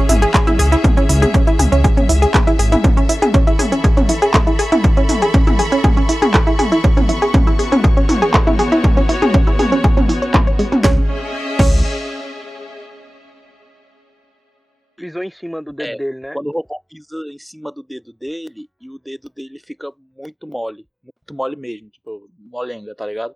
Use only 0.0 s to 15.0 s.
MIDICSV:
0, 0, Header, 1, 5, 480
1, 0, Start_track
1, 0, Key_signature, 4, "minor"
1, 0, Tempo, 500000
1, 808, Time_signature, 4, 2, 24, 8
1, 14377, End_track
2, 0, Start_track
2, 0, Title_t, "String section"
2, 0, Program_c, 0, 48
2, 0, Note_on_c, 0, 61, 84
2, 0, Note_on_c, 0, 68, 95
2, 0, Note_on_c, 0, 76, 86
2, 2727, Note_on_c, 0, 69, 76
2, 2729, Note_off_c, 0, 68, 0
2, 3242, Note_on_c, 0, 85, 79
2, 3296, Note_on_c, 0, 83, 88
2, 3862, Note_off_c, 0, 61, 0
2, 6567, Note_on_c, 0, 59, 92
2, 6838, Note_on_c, 0, 66, 80
2, 7463, Note_off_c, 0, 83, 0
2, 7529, Note_off_c, 0, 69, 0
2, 7545, Note_on_c, 0, 73, 82
2, 7884, Note_off_c, 0, 76, 0
2, 10406, Note_on_c, 0, 61, 78
2, 10407, Note_off_c, 0, 73, 0
2, 10407, Note_off_c, 0, 85, 0
2, 10408, Note_off_c, 0, 59, 0
2, 10408, Note_off_c, 0, 66, 0
2, 10480, Note_on_c, 0, 68, 74
2, 10555, Note_on_c, 0, 75, 81
2, 10622, Note_on_c, 0, 76, 82
2, 12288, Note_off_c, 0, 68, 0
2, 12288, Note_off_c, 0, 76, 0
2, 12289, Note_off_c, 0, 61, 0
2, 12289, Note_off_c, 0, 75, 0
2, 14377, End_track
3, 0, Start_track
3, 0, Title_t, "Synth pluck"
3, 0, Program_c, 1, 84
3, 89, Note_on_c, 1, 64, 80
3, 143, Note_off_c, 1, 64, 0
3, 213, Note_on_c, 1, 68, 97
3, 243, Note_off_c, 1, 68, 0
3, 329, Note_on_c, 1, 68, 93
3, 361, Note_off_c, 1, 68, 0
3, 453, Note_on_c, 1, 64, 103
3, 483, Note_off_c, 1, 64, 0
3, 568, Note_on_c, 1, 68, 107
3, 601, Note_off_c, 1, 68, 0
3, 693, Note_on_c, 1, 64, 99
3, 723, Note_off_c, 1, 64, 0
3, 809, Note_on_c, 1, 61, 80
3, 863, Note_off_c, 1, 61, 0
3, 932, Note_on_c, 1, 61, 104
3, 983, Note_off_c, 1, 61, 0
3, 1048, Note_on_c, 1, 64, 81
3, 1103, Note_off_c, 1, 64, 0
3, 1172, Note_on_c, 1, 68, 101
3, 1203, Note_off_c, 1, 68, 0
3, 1289, Note_on_c, 1, 61, 104
3, 1370, Note_off_c, 1, 61, 0
3, 1413, Note_on_c, 1, 64, 97
3, 1488, Note_off_c, 1, 64, 0
3, 1529, Note_on_c, 1, 68, 98
3, 1561, Note_off_c, 1, 68, 0
3, 1653, Note_on_c, 1, 61, 104
3, 1703, Note_off_c, 1, 61, 0
3, 1768, Note_on_c, 1, 68, 101
3, 1850, Note_off_c, 1, 68, 0
3, 1893, Note_on_c, 1, 61, 98
3, 1943, Note_off_c, 1, 61, 0
3, 2008, Note_on_c, 1, 64, 80
3, 2063, Note_off_c, 1, 64, 0
3, 2132, Note_on_c, 1, 68, 104
3, 2163, Note_off_c, 1, 68, 0
3, 2248, Note_on_c, 1, 68, 88
3, 2281, Note_off_c, 1, 68, 0
3, 2373, Note_on_c, 1, 64, 103
3, 2403, Note_off_c, 1, 64, 0
3, 2489, Note_on_c, 1, 68, 99
3, 2521, Note_off_c, 1, 68, 0
3, 2612, Note_on_c, 1, 64, 100
3, 2643, Note_off_c, 1, 64, 0
3, 2727, Note_on_c, 1, 61, 77
3, 2782, Note_off_c, 1, 61, 0
3, 2852, Note_on_c, 1, 61, 101
3, 2903, Note_off_c, 1, 61, 0
3, 2968, Note_on_c, 1, 64, 83
3, 3023, Note_off_c, 1, 64, 0
3, 3092, Note_on_c, 1, 68, 95
3, 3123, Note_off_c, 1, 68, 0
3, 3207, Note_on_c, 1, 61, 104
3, 3289, Note_off_c, 1, 61, 0
3, 3333, Note_on_c, 1, 64, 95
3, 3409, Note_off_c, 1, 64, 0
3, 3447, Note_on_c, 1, 68, 100
3, 3480, Note_off_c, 1, 68, 0
3, 3572, Note_on_c, 1, 61, 100
3, 3623, Note_off_c, 1, 61, 0
3, 3687, Note_on_c, 1, 68, 102
3, 3769, Note_off_c, 1, 68, 0
3, 3812, Note_on_c, 1, 61, 97
3, 3863, Note_off_c, 1, 61, 0
3, 3928, Note_on_c, 1, 64, 82
3, 3983, Note_off_c, 1, 64, 0
3, 4053, Note_on_c, 1, 68, 103
3, 4083, Note_off_c, 1, 68, 0
3, 4167, Note_on_c, 1, 69, 88
3, 4200, Note_off_c, 1, 69, 0
3, 4292, Note_on_c, 1, 64, 95
3, 4322, Note_off_c, 1, 64, 0
3, 4408, Note_on_c, 1, 68, 108
3, 4441, Note_off_c, 1, 68, 0
3, 4532, Note_on_c, 1, 64, 101
3, 4563, Note_off_c, 1, 64, 0
3, 4648, Note_on_c, 1, 61, 78
3, 4703, Note_off_c, 1, 61, 0
3, 4773, Note_on_c, 1, 61, 106
3, 4823, Note_off_c, 1, 61, 0
3, 4889, Note_on_c, 1, 64, 82
3, 4943, Note_off_c, 1, 64, 0
3, 5014, Note_on_c, 1, 68, 92
3, 5044, Note_off_c, 1, 68, 0
3, 5128, Note_on_c, 1, 61, 102
3, 5210, Note_off_c, 1, 61, 0
3, 5253, Note_on_c, 1, 64, 100
3, 5328, Note_off_c, 1, 64, 0
3, 5367, Note_on_c, 1, 68, 98
3, 5400, Note_off_c, 1, 68, 0
3, 5491, Note_on_c, 1, 61, 102
3, 5543, Note_off_c, 1, 61, 0
3, 5607, Note_on_c, 1, 68, 103
3, 5689, Note_off_c, 1, 68, 0
3, 5732, Note_on_c, 1, 61, 94
3, 5783, Note_off_c, 1, 61, 0
3, 5847, Note_on_c, 1, 64, 79
3, 5902, Note_off_c, 1, 64, 0
3, 5971, Note_on_c, 1, 68, 99
3, 6002, Note_off_c, 1, 68, 0
3, 6087, Note_on_c, 1, 69, 89
3, 6120, Note_off_c, 1, 69, 0
3, 6210, Note_on_c, 1, 64, 100
3, 6242, Note_off_c, 1, 64, 0
3, 6326, Note_on_c, 1, 68, 103
3, 6360, Note_off_c, 1, 68, 0
3, 6451, Note_on_c, 1, 64, 98
3, 6482, Note_off_c, 1, 64, 0
3, 6567, Note_on_c, 1, 61, 81
3, 6622, Note_off_c, 1, 61, 0
3, 6691, Note_on_c, 1, 61, 103
3, 6742, Note_off_c, 1, 61, 0
3, 6806, Note_on_c, 1, 64, 81
3, 6862, Note_off_c, 1, 64, 0
3, 6932, Note_on_c, 1, 68, 98
3, 6963, Note_off_c, 1, 68, 0
3, 7047, Note_on_c, 1, 61, 106
3, 7129, Note_off_c, 1, 61, 0
3, 7172, Note_on_c, 1, 64, 105
3, 7248, Note_off_c, 1, 64, 0
3, 7287, Note_on_c, 1, 68, 95
3, 7320, Note_off_c, 1, 68, 0
3, 7411, Note_on_c, 1, 61, 109
3, 7462, Note_off_c, 1, 61, 0
3, 7525, Note_on_c, 1, 68, 104
3, 7608, Note_off_c, 1, 68, 0
3, 7651, Note_on_c, 1, 61, 101
3, 7702, Note_off_c, 1, 61, 0
3, 7766, Note_on_c, 1, 64, 79
3, 7821, Note_off_c, 1, 64, 0
3, 7891, Note_on_c, 1, 68, 103
3, 7922, Note_off_c, 1, 68, 0
3, 8006, Note_on_c, 1, 69, 91
3, 8040, Note_off_c, 1, 69, 0
3, 8131, Note_on_c, 1, 64, 106
3, 8162, Note_off_c, 1, 64, 0
3, 8247, Note_on_c, 1, 68, 106
3, 8280, Note_off_c, 1, 68, 0
3, 8372, Note_on_c, 1, 64, 100
3, 8403, Note_off_c, 1, 64, 0
3, 8487, Note_on_c, 1, 61, 79
3, 8542, Note_off_c, 1, 61, 0
3, 8612, Note_on_c, 1, 61, 105
3, 8663, Note_off_c, 1, 61, 0
3, 8728, Note_on_c, 1, 64, 81
3, 8782, Note_off_c, 1, 64, 0
3, 8853, Note_on_c, 1, 68, 100
3, 8883, Note_off_c, 1, 68, 0
3, 8968, Note_on_c, 1, 61, 99
3, 9050, Note_off_c, 1, 61, 0
3, 9092, Note_on_c, 1, 64, 98
3, 9168, Note_off_c, 1, 64, 0
3, 9208, Note_on_c, 1, 68, 98
3, 9241, Note_off_c, 1, 68, 0
3, 9332, Note_on_c, 1, 61, 107
3, 9383, Note_off_c, 1, 61, 0
3, 9448, Note_on_c, 1, 68, 110
3, 9530, Note_off_c, 1, 68, 0
3, 9572, Note_on_c, 1, 61, 97
3, 9623, Note_off_c, 1, 61, 0
3, 9687, Note_on_c, 1, 64, 80
3, 9769, Note_off_c, 1, 64, 0
3, 9812, Note_on_c, 1, 73, 78
3, 9843, Note_off_c, 1, 73, 0
3, 9928, Note_on_c, 1, 61, 111
3, 9982, Note_off_c, 1, 61, 0
3, 10053, Note_on_c, 1, 73, 99
3, 10083, Note_off_c, 1, 73, 0
3, 10168, Note_on_c, 1, 56, 103
3, 10201, Note_off_c, 1, 56, 0
3, 10293, Note_on_c, 1, 61, 96
3, 10323, Note_off_c, 1, 61, 0
3, 10408, Note_on_c, 1, 61, 89
3, 10546, Note_off_c, 1, 61, 0
3, 11129, Note_on_c, 1, 61, 87
3, 11352, Note_off_c, 1, 61, 0
3, 14377, End_track
4, 0, Start_track
4, 0, Title_t, "Detuned saw bass"
4, 0, Program_c, 2, 39
4, 88, Note_on_c, 2, 32, 78
4, 246, Note_off_c, 2, 32, 0
4, 568, Note_on_c, 2, 37, 89
4, 726, Note_off_c, 2, 37, 0
4, 1048, Note_on_c, 2, 37, 105
4, 1207, Note_off_c, 2, 37, 0
4, 1529, Note_on_c, 2, 37, 92
4, 1609, Note_off_c, 2, 37, 0
4, 1653, Note_on_c, 2, 37, 108
4, 1805, Note_off_c, 2, 37, 0
4, 2009, Note_on_c, 2, 37, 88
4, 2167, Note_off_c, 2, 37, 0
4, 2489, Note_on_c, 2, 32, 88
4, 2647, Note_off_c, 2, 32, 0
4, 10408, Note_on_c, 2, 37, 101
4, 10546, Note_off_c, 2, 37, 0
4, 11128, Note_on_c, 2, 37, 92
4, 11352, Note_off_c, 2, 37, 0
4, 14377, End_track
5, 0, Start_track
5, 0, Title_t, "Drums"
5, 89, Note_on_c, 9, 46, 106
5, 89, Note_on_c, 9, 47, 92
5, 185, Note_off_c, 9, 46, 0
5, 185, Note_off_c, 9, 47, 0
5, 214, Note_on_c, 9, 42, 30
5, 310, Note_off_c, 9, 42, 0
5, 329, Note_on_c, 9, 36, 121
5, 329, Note_on_c, 9, 39, 125
5, 329, Note_on_c, 9, 42, 42
5, 425, Note_off_c, 9, 36, 0
5, 425, Note_off_c, 9, 39, 0
5, 425, Note_off_c, 9, 42, 0
5, 453, Note_on_c, 9, 42, 21
5, 453, Note_on_c, 9, 47, 83
5, 549, Note_off_c, 9, 42, 0
5, 549, Note_off_c, 9, 47, 0
5, 569, Note_on_c, 9, 46, 100
5, 665, Note_off_c, 9, 46, 0
5, 694, Note_on_c, 9, 42, 32
5, 790, Note_off_c, 9, 42, 0
5, 809, Note_on_c, 9, 36, 122
5, 810, Note_on_c, 9, 42, 44
5, 810, Note_on_c, 9, 47, 96
5, 905, Note_off_c, 9, 36, 0
5, 906, Note_off_c, 9, 42, 0
5, 906, Note_off_c, 9, 47, 0
5, 934, Note_on_c, 9, 42, 21
5, 1030, Note_off_c, 9, 42, 0
5, 1050, Note_on_c, 9, 46, 111
5, 1146, Note_off_c, 9, 46, 0
5, 1175, Note_on_c, 9, 42, 32
5, 1175, Note_on_c, 9, 47, 88
5, 1271, Note_off_c, 9, 42, 0
5, 1271, Note_off_c, 9, 47, 0
5, 1289, Note_on_c, 9, 36, 116
5, 1290, Note_on_c, 9, 42, 40
5, 1385, Note_off_c, 9, 36, 0
5, 1386, Note_off_c, 9, 42, 0
5, 1414, Note_on_c, 9, 42, 22
5, 1510, Note_off_c, 9, 42, 0
5, 1530, Note_on_c, 9, 46, 97
5, 1530, Note_on_c, 9, 47, 94
5, 1626, Note_off_c, 9, 46, 0
5, 1626, Note_off_c, 9, 47, 0
5, 1655, Note_on_c, 9, 42, 32
5, 1751, Note_off_c, 9, 42, 0
5, 1769, Note_on_c, 9, 36, 115
5, 1770, Note_on_c, 9, 42, 44
5, 1865, Note_off_c, 9, 36, 0
5, 1866, Note_off_c, 9, 42, 0
5, 1894, Note_on_c, 9, 42, 20
5, 1894, Note_on_c, 9, 47, 85
5, 1990, Note_off_c, 9, 42, 0
5, 1990, Note_off_c, 9, 47, 0
5, 2010, Note_on_c, 9, 46, 106
5, 2106, Note_off_c, 9, 46, 0
5, 2135, Note_on_c, 9, 42, 32
5, 2231, Note_off_c, 9, 42, 0
5, 2249, Note_on_c, 9, 36, 120
5, 2251, Note_on_c, 9, 39, 112
5, 2251, Note_on_c, 9, 42, 43
5, 2251, Note_on_c, 9, 47, 90
5, 2345, Note_off_c, 9, 36, 0
5, 2347, Note_off_c, 9, 39, 0
5, 2347, Note_off_c, 9, 42, 0
5, 2347, Note_off_c, 9, 47, 0
5, 2374, Note_on_c, 9, 42, 21
5, 2470, Note_off_c, 9, 42, 0
5, 2489, Note_on_c, 9, 46, 98
5, 2585, Note_off_c, 9, 46, 0
5, 2614, Note_on_c, 9, 42, 30
5, 2614, Note_on_c, 9, 47, 86
5, 2710, Note_off_c, 9, 42, 0
5, 2710, Note_off_c, 9, 47, 0
5, 2728, Note_on_c, 9, 36, 116
5, 2729, Note_on_c, 9, 42, 44
5, 2729, Note_on_c, 9, 47, 97
5, 2824, Note_off_c, 9, 36, 0
5, 2825, Note_off_c, 9, 42, 0
5, 2825, Note_off_c, 9, 47, 0
5, 2854, Note_on_c, 9, 42, 22
5, 2950, Note_off_c, 9, 42, 0
5, 2969, Note_on_c, 9, 46, 103
5, 3065, Note_off_c, 9, 46, 0
5, 3094, Note_on_c, 9, 42, 32
5, 3094, Note_on_c, 9, 47, 92
5, 3190, Note_off_c, 9, 42, 0
5, 3190, Note_off_c, 9, 47, 0
5, 3208, Note_on_c, 9, 36, 124
5, 3209, Note_on_c, 9, 42, 41
5, 3304, Note_off_c, 9, 36, 0
5, 3305, Note_off_c, 9, 42, 0
5, 3334, Note_on_c, 9, 42, 23
5, 3430, Note_off_c, 9, 42, 0
5, 3449, Note_on_c, 9, 46, 92
5, 3449, Note_on_c, 9, 47, 89
5, 3545, Note_off_c, 9, 46, 0
5, 3545, Note_off_c, 9, 47, 0
5, 3574, Note_on_c, 9, 42, 35
5, 3670, Note_off_c, 9, 42, 0
5, 3688, Note_on_c, 9, 36, 108
5, 3688, Note_on_c, 9, 42, 46
5, 3784, Note_off_c, 9, 36, 0
5, 3784, Note_off_c, 9, 42, 0
5, 3813, Note_on_c, 9, 42, 21
5, 3813, Note_on_c, 9, 47, 94
5, 3909, Note_off_c, 9, 42, 0
5, 3909, Note_off_c, 9, 47, 0
5, 3927, Note_on_c, 9, 46, 108
5, 4023, Note_off_c, 9, 46, 0
5, 4052, Note_on_c, 9, 42, 32
5, 4148, Note_off_c, 9, 42, 0
5, 4167, Note_on_c, 9, 36, 115
5, 4168, Note_on_c, 9, 39, 113
5, 4168, Note_on_c, 9, 42, 44
5, 4168, Note_on_c, 9, 47, 90
5, 4263, Note_off_c, 9, 36, 0
5, 4264, Note_off_c, 9, 39, 0
5, 4264, Note_off_c, 9, 42, 0
5, 4264, Note_off_c, 9, 47, 0
5, 4292, Note_on_c, 9, 42, 21
5, 4388, Note_off_c, 9, 42, 0
5, 4407, Note_on_c, 9, 46, 100
5, 4503, Note_off_c, 9, 46, 0
5, 4532, Note_on_c, 9, 42, 32
5, 4532, Note_on_c, 9, 47, 93
5, 4628, Note_off_c, 9, 42, 0
5, 4628, Note_off_c, 9, 47, 0
5, 4647, Note_on_c, 9, 36, 117
5, 4648, Note_on_c, 9, 42, 45
5, 4743, Note_off_c, 9, 36, 0
5, 4744, Note_off_c, 9, 42, 0
5, 4772, Note_on_c, 9, 42, 23
5, 4868, Note_off_c, 9, 42, 0
5, 4886, Note_on_c, 9, 46, 106
5, 4886, Note_on_c, 9, 47, 95
5, 4982, Note_off_c, 9, 46, 0
5, 4982, Note_off_c, 9, 47, 0
5, 5012, Note_on_c, 9, 42, 34
5, 5108, Note_off_c, 9, 42, 0
5, 5127, Note_on_c, 9, 36, 117
5, 5128, Note_on_c, 9, 42, 41
5, 5223, Note_off_c, 9, 36, 0
5, 5224, Note_off_c, 9, 42, 0
5, 5253, Note_on_c, 9, 42, 24
5, 5253, Note_on_c, 9, 47, 99
5, 5349, Note_off_c, 9, 42, 0
5, 5349, Note_off_c, 9, 47, 0
5, 5367, Note_on_c, 9, 46, 93
5, 5463, Note_off_c, 9, 46, 0
5, 5492, Note_on_c, 9, 42, 34
5, 5588, Note_off_c, 9, 42, 0
5, 5607, Note_on_c, 9, 36, 107
5, 5608, Note_on_c, 9, 42, 43
5, 5608, Note_on_c, 9, 47, 100
5, 5703, Note_off_c, 9, 36, 0
5, 5704, Note_off_c, 9, 42, 0
5, 5704, Note_off_c, 9, 47, 0
5, 5732, Note_on_c, 9, 42, 21
5, 5828, Note_off_c, 9, 42, 0
5, 5846, Note_on_c, 9, 46, 100
5, 5942, Note_off_c, 9, 46, 0
5, 5972, Note_on_c, 9, 42, 32
5, 5972, Note_on_c, 9, 47, 93
5, 6068, Note_off_c, 9, 42, 0
5, 6068, Note_off_c, 9, 47, 0
5, 6087, Note_on_c, 9, 36, 110
5, 6088, Note_on_c, 9, 39, 112
5, 6088, Note_on_c, 9, 42, 44
5, 6183, Note_off_c, 9, 36, 0
5, 6184, Note_off_c, 9, 39, 0
5, 6184, Note_off_c, 9, 42, 0
5, 6212, Note_on_c, 9, 42, 20
5, 6308, Note_off_c, 9, 42, 0
5, 6327, Note_on_c, 9, 46, 92
5, 6327, Note_on_c, 9, 47, 99
5, 6423, Note_off_c, 9, 46, 0
5, 6423, Note_off_c, 9, 47, 0
5, 6452, Note_on_c, 9, 42, 32
5, 6548, Note_off_c, 9, 42, 0
5, 6567, Note_on_c, 9, 36, 116
5, 6567, Note_on_c, 9, 42, 48
5, 6663, Note_off_c, 9, 36, 0
5, 6663, Note_off_c, 9, 42, 0
5, 6692, Note_on_c, 9, 42, 24
5, 6692, Note_on_c, 9, 47, 94
5, 6788, Note_off_c, 9, 42, 0
5, 6788, Note_off_c, 9, 47, 0
5, 6807, Note_on_c, 9, 46, 99
5, 6903, Note_off_c, 9, 46, 0
5, 6933, Note_on_c, 9, 42, 34
5, 7029, Note_off_c, 9, 42, 0
5, 7048, Note_on_c, 9, 36, 113
5, 7049, Note_on_c, 9, 42, 45
5, 7049, Note_on_c, 9, 47, 93
5, 7144, Note_off_c, 9, 36, 0
5, 7145, Note_off_c, 9, 42, 0
5, 7145, Note_off_c, 9, 47, 0
5, 7173, Note_on_c, 9, 42, 23
5, 7269, Note_off_c, 9, 42, 0
5, 7289, Note_on_c, 9, 46, 88
5, 7385, Note_off_c, 9, 46, 0
5, 7414, Note_on_c, 9, 42, 35
5, 7414, Note_on_c, 9, 47, 99
5, 7510, Note_off_c, 9, 42, 0
5, 7510, Note_off_c, 9, 47, 0
5, 7528, Note_on_c, 9, 36, 110
5, 7529, Note_on_c, 9, 42, 46
5, 7624, Note_off_c, 9, 36, 0
5, 7625, Note_off_c, 9, 42, 0
5, 7653, Note_on_c, 9, 42, 22
5, 7749, Note_off_c, 9, 42, 0
5, 7767, Note_on_c, 9, 46, 101
5, 7767, Note_on_c, 9, 47, 102
5, 7863, Note_off_c, 9, 46, 0
5, 7863, Note_off_c, 9, 47, 0
5, 7892, Note_on_c, 9, 42, 35
5, 7988, Note_off_c, 9, 42, 0
5, 8008, Note_on_c, 9, 36, 109
5, 8008, Note_on_c, 9, 39, 109
5, 8008, Note_on_c, 9, 42, 48
5, 8104, Note_off_c, 9, 36, 0
5, 8104, Note_off_c, 9, 39, 0
5, 8104, Note_off_c, 9, 42, 0
5, 8133, Note_on_c, 9, 42, 23
5, 8133, Note_on_c, 9, 47, 95
5, 8229, Note_off_c, 9, 42, 0
5, 8229, Note_off_c, 9, 47, 0
5, 8247, Note_on_c, 9, 46, 90
5, 8343, Note_off_c, 9, 46, 0
5, 8372, Note_on_c, 9, 42, 34
5, 8468, Note_off_c, 9, 42, 0
5, 8488, Note_on_c, 9, 36, 113
5, 8488, Note_on_c, 9, 42, 49
5, 8488, Note_on_c, 9, 47, 104
5, 8584, Note_off_c, 9, 36, 0
5, 8584, Note_off_c, 9, 42, 0
5, 8584, Note_off_c, 9, 47, 0
5, 8612, Note_on_c, 9, 42, 24
5, 8708, Note_off_c, 9, 42, 0
5, 8728, Note_on_c, 9, 46, 105
5, 8824, Note_off_c, 9, 46, 0
5, 8853, Note_on_c, 9, 42, 35
5, 8853, Note_on_c, 9, 47, 97
5, 8949, Note_off_c, 9, 42, 0
5, 8949, Note_off_c, 9, 47, 0
5, 8968, Note_on_c, 9, 36, 113
5, 8968, Note_on_c, 9, 42, 47
5, 9064, Note_off_c, 9, 36, 0
5, 9064, Note_off_c, 9, 42, 0
5, 9093, Note_on_c, 9, 42, 24
5, 9189, Note_off_c, 9, 42, 0
5, 9209, Note_on_c, 9, 46, 92
5, 9209, Note_on_c, 9, 47, 92
5, 9305, Note_off_c, 9, 46, 0
5, 9305, Note_off_c, 9, 47, 0
5, 9333, Note_on_c, 9, 42, 39
5, 9429, Note_off_c, 9, 42, 0
5, 9448, Note_on_c, 9, 36, 111
5, 9449, Note_on_c, 9, 42, 46
5, 9544, Note_off_c, 9, 36, 0
5, 9545, Note_off_c, 9, 42, 0
5, 9574, Note_on_c, 9, 42, 24
5, 9574, Note_on_c, 9, 47, 92
5, 9670, Note_off_c, 9, 42, 0
5, 9670, Note_off_c, 9, 47, 0
5, 9689, Note_on_c, 9, 46, 106
5, 9785, Note_off_c, 9, 46, 0
5, 9814, Note_on_c, 9, 42, 34
5, 9910, Note_off_c, 9, 42, 0
5, 9928, Note_on_c, 9, 36, 110
5, 9929, Note_on_c, 9, 39, 115
5, 9929, Note_on_c, 9, 42, 49
5, 9929, Note_on_c, 9, 47, 92
5, 10024, Note_off_c, 9, 36, 0
5, 10025, Note_off_c, 9, 39, 0
5, 10025, Note_off_c, 9, 42, 0
5, 10025, Note_off_c, 9, 47, 0
5, 10054, Note_on_c, 9, 42, 23
5, 10150, Note_off_c, 9, 42, 0
5, 10169, Note_on_c, 9, 46, 93
5, 10265, Note_off_c, 9, 46, 0
5, 10294, Note_on_c, 9, 42, 34
5, 10294, Note_on_c, 9, 47, 91
5, 10390, Note_off_c, 9, 42, 0
5, 10390, Note_off_c, 9, 47, 0
5, 10408, Note_on_c, 9, 36, 114
5, 10409, Note_on_c, 9, 38, 86
5, 10504, Note_off_c, 9, 36, 0
5, 10505, Note_off_c, 9, 38, 0
5, 11129, Note_on_c, 9, 36, 114
5, 11129, Note_on_c, 9, 49, 87
5, 11225, Note_off_c, 9, 36, 0
5, 11225, Note_off_c, 9, 49, 0
5, 14377, End_track
0, 0, End_of_file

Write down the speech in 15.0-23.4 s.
Pisou em cima do dedo É, dele, né? Quando o robô pisa em cima do dedo dele e o dedo dele fica muito mole. Muito mole mesmo, tipo, molenga, tá ligado?